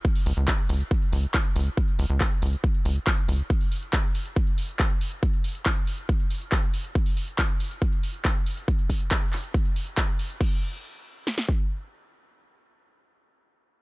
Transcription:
<<
  \new Staff \with { instrumentName = "Analog synth bass" } { \clef bass \time 4/4 \key cis \phrygian \tempo 4 = 139 r8 cis,16 cis,16 r8 cis,16 r8. cis,16 r8. cis,16 r16 | r8 cis,16 cis,16 r8 cis,16 r8. cis,16 r8. cis,16 r16 | r1 | r1 |
r1 | r1 | r1 | r1 | }
  \new DrumStaff \with { instrumentName = "Drums" } \drummode { \time 4/4 <hh bd>16 hho16 hho16 hh16 <hc hh bd>16 hh16 hho16 hh16 <hh bd>16 hh16 hho16 hh16 <hc hh bd>16 hh16 hho16 hh16 | <hh bd>16 hh16 hho8 <hc hh bd>16 hh16 hho16 hh16 <hh bd>16 hh16 hho16 hh16 <hc hh bd>16 hh16 hho16 hh16 | <hh bd>16 hho16 hho16 hh16 <hc hh bd>16 hh16 hho16 hh16 <hh bd>16 hh16 hho16 hh16 <hc hh bd>16 hh16 hho16 hh16 | <hh bd>16 hh16 hho16 hh16 <hc hh bd>16 hh16 hho16 hh16 <hh bd>16 hh16 hho16 hh16 <hc hh bd>16 hh16 hho16 hh16 |
<hh bd>16 hho16 hho16 hh16 <hc hh bd>16 hh16 hho16 hh16 <hh bd>16 hh16 hho16 hh16 <hc hh bd>16 hh16 hho16 hh16 | <hh bd>16 hh16 <hho bd>16 hh16 <hc hh bd>16 hh16 <hc hho>16 hh16 <hh bd>16 hh16 hho16 hh16 <hc hho bd>16 hh16 hho16 hh16 | <cymc bd>4 r4 sn16 sn16 bd8 r4 | r4 r4 r4 r4 | }
>>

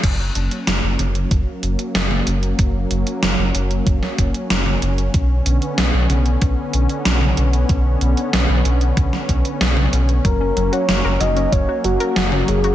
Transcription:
<<
  \new Staff \with { instrumentName = "Soft synth lead" } { \time 4/4 \key fis \major \tempo 4 = 94 r1 | r1 | r1 | r1 |
ais'8. cis''8. dis''8 cis''8 fis'4 gis'8 | }
  \new Staff \with { instrumentName = "Analog synth pad" } { \time 4/4 \key fis \major << { cis'1~ | cis'1~ | cis'1~ | cis'1~ |
cis'1 | } \\ { <fis ais>1~ | <fis ais>1 | <d b>1~ | <d b>1 |
<fis ais>1 | } >> }
  \new Staff \with { instrumentName = "Synth arpeggio sound" } { \time 4/4 \key fis \major r1 | r1 | r1 | r1 |
fis16 cis'16 fis16 fis'16 fis16 ais'16 fis16 cis'16 fis16 fis'16 fis16 ais'16 fis16 cis'16 fis16 fis'16 | }
  \new Staff \with { instrumentName = "Analog synth bass" } { \clef bass \time 4/4 \key fis \major fis,,8 fis,,16 r16 fis,,16 fis,,16 fis,,8 fis,,16 r16 fis,,16 r16 fis,,8 fis,,8 | fis,,8 fis,,16 r16 fis,,16 fis,,16 fis,,8 fis,,16 r16 fis,,16 r16 fis,,8 fis,,8 | b,,8 b,,16 r16 b,,16 b,,16 b,,8 b,,16 r16 b,,16 r16 b,,8 b,,8 | b,,8 b,,16 r16 b,,16 b,,16 b,,8 b,,16 r16 b,,16 r16 b,,8 b,,8 |
fis,,8 fis,,16 r16 fis,,16 fis,,16 fis,,8 fis,,16 r16 fis,,16 r16 fis,,8 fis,,8 | }
  \new DrumStaff \with { instrumentName = "Drums" } \drummode { \time 4/4 <cymc hh bd>8 hh16 hh16 <hh sn>8 <hh toml>16 hh16 <hh bd>8 hh16 hh16 <hh sn>16 toml16 hh16 hh16 | <hh bd>8 hh16 hh16 <hh sn>8 hh16 hh16 <hh bd>16 sn16 <hh bd>16 hh16 <hh sn>16 toml16 hh16 hh16 | <hh bd>8 hh16 hh16 <hh sn>8 <hh toml>16 hh16 <hh bd>8 hh16 hh16 <hh sn>16 toml16 hh16 hh16 | <hh bd>8 hh16 hh16 <hh sn>8 hh16 hh16 <hh bd>16 sn16 <hh bd>16 hh16 <hh sn>16 toml16 hh16 hh16 |
<hh bd>8 hh16 hh16 <hh sn>8 <hh toml>16 hh16 <hh bd>8 hh16 hh16 <hh sn>16 toml16 hh16 hh16 | }
>>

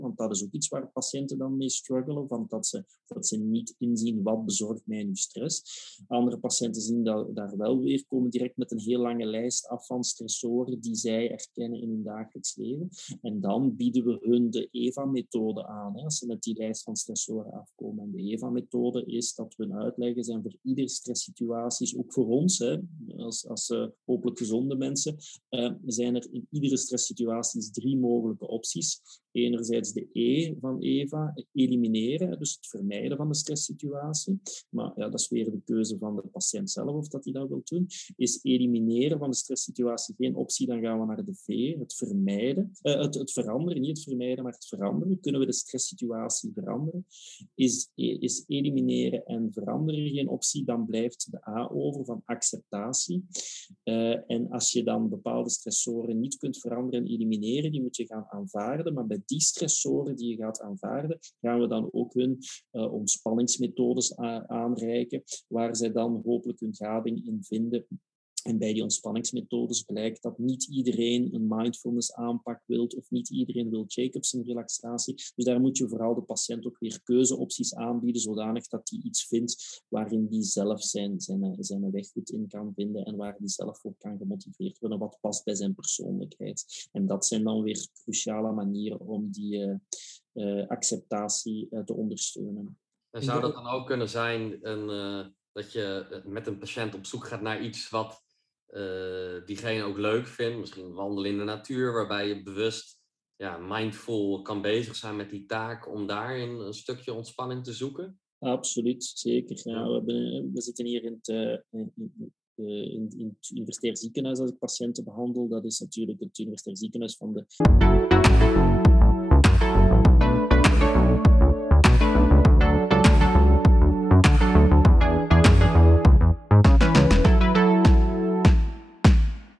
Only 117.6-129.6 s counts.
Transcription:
<<
  \new Staff \with { instrumentName = "Analog polysynth" } { \time 4/4 \key fis \minor \tempo 4 = 100 r16 <fis e' a'>8 <fis e' fis'>8 <fis e' a'>4. r8 <fis e' a'>8. | r16 <a d' b'>8 <a d' b'>8 <a d' cis''>4. r8 <a d' b'>8. | r16 <fis d' a'>8 <fis d' a'>8 <fis d' a'>4. r8 <fis d' a'>8. | r16 <e d' gis'>8 <e d' gis'>8 <e d' gis'>8. r4 r16 <e cis' b'>8. |
<fis e' a'>16 <fis e' b'>16 <fis e' a'>4. r2 | }
  \new Staff \with { instrumentName = "Analog synth bass" } { \clef bass \time 4/4 \key fis \minor fis,,8. fis,,16 a,,8 fis,,8 r16 a,,16 r16 cis,16 fis,16 r16 fis,,16 a,,16 | b,,8. b,,16 cis,8 b,,8 r16 cis,16 r16 d,16 b,16 r16 b,,16 cis,16 | d,8. cis,16 d,8 cis,8 r16 d,16 r16 fis,16 d16 r16 d,16 d,16 | e,8. e,16 fis,8 e,8 cis,16 e,16 r16 gis,16 cis16 r16 cis,16 e,,16 |
r1 | }
  \new DrumStaff \with { instrumentName = "Drums" } \drummode { \time 4/4 bd4 <hc bd sn>4 bd4 <hc bd sn>4 | bd4 <hc bd sn>4 bd4 <hc bd sn>4 | bd4 <hc bd sn>4 bd4 <hc bd sn>4 | bd4 <hc bd sn>4 bd4 <bd sn>16 sn16 sn16 sn16 |
<bd sn>4 <bd sn>4 <bd sn>4 <bd sn>4 | }
>>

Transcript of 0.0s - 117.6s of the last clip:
Want dat is ook iets waar patiënten dan mee struggelen. Van dat ze, dat ze niet inzien wat bezorgt mij nu stress. Andere patiënten zien dat, daar wel weer, komen direct met een heel lange lijst af van stressoren die zij erkennen in hun dagelijks leven. En dan bieden we hun de EVA-methode aan, hè, als ze met die lijst van stressoren afkomen. En de EVA-methode is dat we uitleggen zijn voor iedere stresssituatie, ook voor ons, hè, als, als uh, hopelijk gezonde mensen, uh, zijn er in iedere stresssituatie drie mogelijke opties. Enerzijds de E van EVA, elimineren, dus het vermijden van de stresssituatie. Maar ja, dat is weer de keuze van de patiënt zelf of dat hij dat wil doen. Is elimineren van de stresssituatie geen optie, dan gaan we naar de V, het vermijden. Uh, het, het veranderen, niet het vermijden, maar het veranderen. Kunnen we de stresssituatie veranderen? Is, is elimineren en veranderen geen optie, dan blijft de A over van acceptatie. Uh, en als je dan bepaalde stressoren niet kunt veranderen en elimineren, die moet je gaan aanvaarden. Maar bij die stressoren die je gaat aanvaarden, gaan we dan ook hun uh, ontspanningsmethodes aanreiken, waar zij dan hopelijk hun gading in vinden en bij die ontspanningsmethodes blijkt dat niet iedereen een mindfulness aanpak wil of niet iedereen wil Jacobson relaxatie. Dus daar moet je vooral de patiënt ook weer keuzeopties aanbieden, zodanig dat hij iets vindt waarin hij zelf zijn, zijn, zijn weg goed in kan vinden en waar hij zelf voor kan gemotiveerd worden, wat past bij zijn persoonlijkheid. En dat zijn dan weer cruciale manieren om die uh, uh, acceptatie uh, te ondersteunen. En zou dat dan ook kunnen zijn een, dat je met een patiënt op zoek gaat naar iets wat uh, diegene ook leuk vindt. Misschien wandelen in de natuur, waarbij je bewust ja, mindful kan bezig zijn met die taak om daarin een stukje ontspanning te zoeken. Absoluut, zeker. Ja, we, hebben, we zitten hier in het, uh, in, in, het universitair ziekenhuis als ik patiënten behandel. Dat is natuurlijk het universitair ziekenhuis van de,